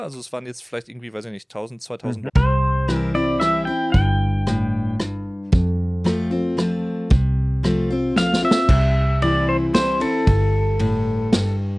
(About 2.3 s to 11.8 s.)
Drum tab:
CC |------------------|------------------|------------------|------------------|
RD |------------------|------------------|------------------|------------------|
SD |------r-----r-----|------r-----r-----|------r-----r-----|------r-----o-o-o-|
BD |o-----------------|o-----------------|o-----------------|o-----------------|

CC |x-----------------|------------------|
RD |------x-----x--x--|x-----x-----x-----|
SD |------------o-----|------------o-----|
BD |o-----------------|o-----------------|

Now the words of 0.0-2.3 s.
Also es waren jetzt vielleicht irgendwie, weiß ich nicht, 1000, 2000 Mhm.